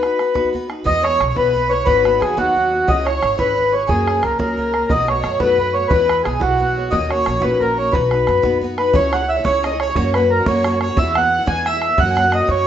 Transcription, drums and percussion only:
0.03 bodhran
0.19 bodhran
0.35 bodhran
0.45 bodhran
0.55 bodhran
0.70 bodhran
0.86 bodhran
1.04 bodhran
1.20 bodhran
1.36 bodhran
1.46 bodhran
1.55 bodhran
1.87 bodhran
2.05 bodhran
2.22 bodhran
2.38 bodhran
2.48 bodhran
2.57 bodhran
2.88 bodhran
3.07 bodhran
3.23 bodhran
3.39 bodhran
3.48 bodhran
3.58 bodhran
3.89 bodhran
4.08 bodhran
4.23 bodhran
4.40 bodhran
4.58 bodhran
4.74 bodhran
4.90 bodhran
5.08 bodhran
5.24 bodhran
5.40 bodhran
5.49 bodhran
5.58 bodhran
5.91 bodhran
6.09 bodhran
6.25 bodhran
6.41 bodhran
6.51 bodhran
6.60 bodhran
6.92 bodhran
7.10 bodhran
7.26 bodhran
7.42 bodhran
7.51 bodhran
7.61 bodhran
7.93 bodhran
8.11 bodhran
8.27 bodhran
8.43 bodhran
8.53 bodhran
8.62 bodhran
8.78 bodhran
8.94 bodhran
9.13 bodhran
9.45 bodhran
9.64 bodhran
9.80 bodhran
9.96 bodhran
10.14 bodhran
10.46 bodhran
10.64 bodhran
10.81 bodhran
10.97 bodhran
11.15 bodhran
11.47 bodhran
11.66 bodhran
11.82 bodhran
11.98 bodhran
12.17 bodhran
12.32 bodhran
12.49 bodhran

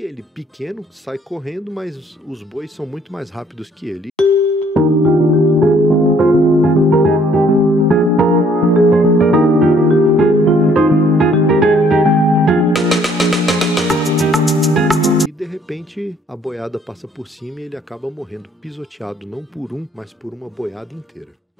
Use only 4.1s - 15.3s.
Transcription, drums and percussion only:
12.76 snare
12.91 snare
13.04 snare
13.20 snare
13.33 snare
13.48 snare
13.61 snare
13.77 snare
13.90 cross-stick, shaker
14.05 shaker
14.18 shaker
14.34 cross-stick, shaker
14.48 shaker
14.63 shaker
14.90 cross-stick, shaker
15.04 shaker
15.20 shaker

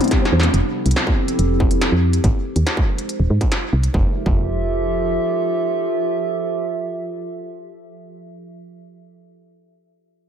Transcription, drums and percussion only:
0.01 closed hi-hat, high tom
0.04 closed hi-hat
0.08 kick, snare, closed hi-hat
0.11 closed hi-hat
0.25 snare
0.40 snare, closed hi-hat, high tom
0.54 closed hi-hat
0.86 closed hi-hat
0.91 closed hi-hat
0.96 snare
1.07 kick
1.28 closed hi-hat
1.39 closed hi-hat
1.60 kick
1.71 closed hi-hat
1.81 snare, closed hi-hat
2.13 closed hi-hat
2.24 kick, closed hi-hat
2.56 closed hi-hat
2.67 snare, closed hi-hat
2.77 kick
2.98 closed hi-hat
3.09 closed hi-hat
3.41 kick, closed hi-hat
3.52 snare, closed hi-hat
3.83 closed hi-hat
3.94 kick
4.26 kick

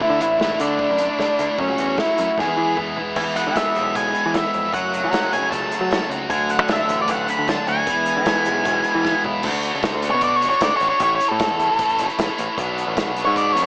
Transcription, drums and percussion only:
0.01 kick
0.21 closed hi-hat
0.40 kick, snare
0.60 closed hi-hat
0.79 kick
0.98 closed hi-hat
1.19 kick, snare
1.39 closed hi-hat
1.58 kick
1.78 closed hi-hat
1.98 kick, snare
2.18 closed hi-hat
2.37 kick, snare
2.76 kick, mid tom
2.96 floor tom
3.16 kick, crash
3.36 closed hi-hat
3.56 kick, snare, closed hi-hat
3.75 closed hi-hat
3.95 kick, closed hi-hat
4.15 closed hi-hat
4.34 kick, snare, closed hi-hat
4.53 closed hi-hat
4.74 kick, closed hi-hat
4.93 closed hi-hat
5.13 kick, snare, closed hi-hat
5.33 closed hi-hat
5.52 kick, closed hi-hat
5.71 closed hi-hat
5.91 kick, snare, closed hi-hat
6.11 closed hi-hat
6.30 kick, closed hi-hat
6.49 closed hi-hat
6.69 kick, snare, closed hi-hat
6.89 closed hi-hat
7.08 kick, closed hi-hat
7.28 closed hi-hat
7.48 kick, snare, closed hi-hat
7.67 closed hi-hat
7.87 kick, closed hi-hat
8.06 closed hi-hat
8.26 kick, snare, closed hi-hat
8.45 closed hi-hat
8.65 kick, closed hi-hat
8.84 closed hi-hat
9.05 kick, snare
9.24 kick
9.43 kick, crash
9.63 closed hi-hat
9.83 kick, snare, closed hi-hat
10.02 closed hi-hat
10.21 kick, closed hi-hat
10.42 closed hi-hat
10.51 closed hi-hat
10.61 kick, snare, closed hi-hat
10.80 closed hi-hat
11.00 kick, closed hi-hat
11.20 closed hi-hat
11.39 kick, snare, closed hi-hat
11.59 closed hi-hat
11.78 kick, closed hi-hat
11.89 closed hi-hat
11.98 closed hi-hat
12.09 closed hi-hat
12.18 kick, snare, closed hi-hat
12.38 closed hi-hat
12.58 kick, closed hi-hat
12.78 closed hi-hat
12.97 kick, snare, closed hi-hat
13.17 closed hi-hat
13.36 kick, closed hi-hat
13.57 closed hi-hat

